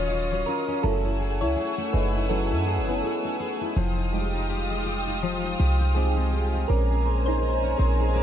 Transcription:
Already playing: D#1 D#3 F#3 C#4 F4 C#5 D#5 F5 D#6
0.10 F4
0.32 F#3
0.46 C#4 F4 A#4
0.68 C#4
0.83 F#1 F#3 A3 C#4 E4 G#4 A4 F#5 G#5 E6
1.05 E4
1.20 G#4
1.41 C#2 E4 C#5
1.56 G#4
1.78 A3
1.93 F#1 D#4 G#4 B4
2.14 E4
2.29 F#3 A3 C#4 E4 G#4 A4
2.51 F#2 E4
2.67 G#4
2.78 F#1
2.87 B3 E4 G#4
3.04 G#4
3.25 A3
3.40 G#4
3.61 E4
3.76 F1 F3 F4 F5 G5 D#6
3.97 D#4
4.12 G3 G#3 D#4 G4
4.34 D#4
4.49 G4
4.71 G#3
4.86 G4
5.07 D#4
5.23 F3
5.44 D#4
5.59 C2 G4
5.81 D#4
5.95 G#3 C4 D#4 G4 G#4
6.17 G#3
6.33 G4
6.54 D#4
6.68 A#1 G#3 A#3 C4 C#4 A#4 G#5 A#5
6.90 G#4
7.06 C5
7.26 D#4 G#4 C5
7.42 C5
7.63 C#4
7.78 A#1 C4 G#4 C5
8.00 G#4
8.08 C5
8.14 A#3 C#4 A#4

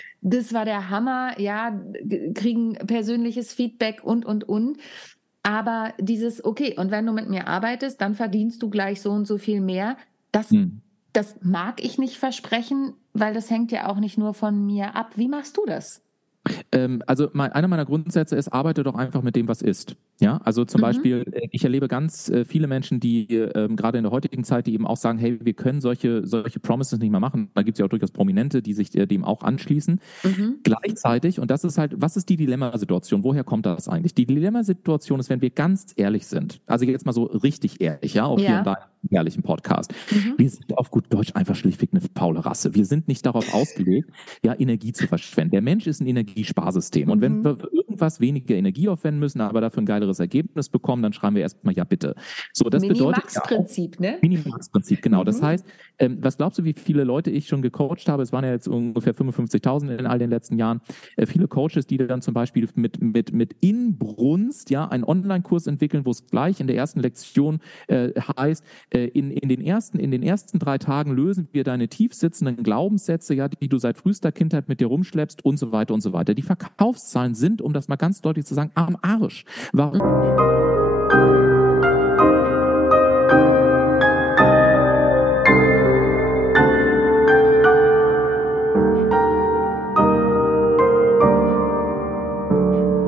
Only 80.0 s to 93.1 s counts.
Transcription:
80.03 C2 D#3 C4 G4 C5
80.38 A#4 D#5 C6 D#6
80.76 G#4
81.10 C2 D#3 C4 G4 G5 D#6 G6
81.83 F5 F6
82.19 D#2 D#3 C4 G4 C5 D#5 C6 D#6
82.91 D#5 D#6
83.29 D#2 D#3 C4 G4 G5 D#6 G6
84.01 G#5 G#6
84.37 C2 D#3 C4 G4 D#5 A5 D#6 A6
84.75 D5
85.12 C5
85.46 C2 D#3 C4 G4 A4 C6 A6 C7
85.85 G4
86.21 A4
86.55 D2 D3 C4 F#4 A5 F#6 A6
87.28 G5 G6
87.64 F#5 D6 F#6
88.75 D#2 G3 A#3 G4
89.11 A#4 G5 A#5
89.96 D#2 G3 A#3 G4 A#4 D#5 A#5 D#6
90.79 C5 C6
91.20 D2 G3 A#3 G4 D5 A#5 D6
92.50 D2 F#3 A3 A4

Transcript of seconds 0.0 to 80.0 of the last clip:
das war der Hammer, ja, kriegen persönliches Feedback und, und, und. Aber dieses, okay, und wenn du mit mir arbeitest, dann verdienst du gleich so und so viel mehr. Das, mhm. das mag ich nicht versprechen, weil das hängt ja auch nicht nur von mir ab. Wie machst du das? Ähm, also mein, einer meiner Grundsätze ist, arbeite doch einfach mit dem, was ist. Ja, also zum mhm. Beispiel, äh, ich erlebe ganz äh, viele Menschen, die ähm, gerade in der heutigen Zeit, die eben auch sagen, hey, wir können solche solche Promises nicht mehr machen. Da gibt es ja auch durchaus Prominente, die sich äh, dem auch anschließen. Mhm. Gleichzeitig, und das ist halt, was ist die Dilemmasituation? Woher kommt das eigentlich? Die Dilemmasituation ist, wenn wir ganz ehrlich sind, also jetzt mal so richtig ehrlich, ja, auch ja. hier in deinem ehrlichen Podcast. Mhm. Wir sind auf gut Deutsch einfach schlichtweg eine faule Rasse. Wir sind nicht darauf ausgelegt, ja, Energie zu verschwenden. Der Mensch ist ein Energiesparsystem. Und wenn mhm. wir irgendwas weniger Energie aufwenden müssen, aber dafür ein geileres anderes Ergebnis bekommen, dann schreiben wir erstmal ja bitte. So, das bedeutet Minimax-Prinzip, ne? Minimax-Prinzip, genau. Mhm. Das heißt, ähm, was glaubst du, wie viele Leute ich schon gecoacht habe? Es waren ja jetzt ungefähr 55.000 in all den letzten Jahren. Äh, viele Coaches, die dann zum Beispiel mit mit mit Inbrunst ja einen Online-Kurs entwickeln, wo es gleich in der ersten Lektion äh, heißt, äh, in in den ersten in den ersten drei Tagen lösen wir deine tief sitzenden Glaubenssätze, ja, die du seit frühester Kindheit mit dir rumschleppst und so weiter und so weiter. Die Verkaufszahlen sind, um das mal ganz deutlich zu sagen, am Arsch. Warum?